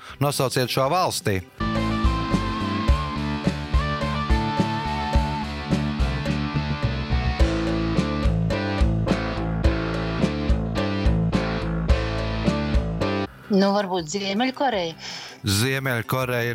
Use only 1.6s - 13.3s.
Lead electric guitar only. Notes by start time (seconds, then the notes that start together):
Already playing: D5
1.77 C5
1.91 D5
2.06 C5
3.74 D5
4.01 C5
4.15 D5
4.30 A4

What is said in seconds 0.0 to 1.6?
Nosauciet šo valsti!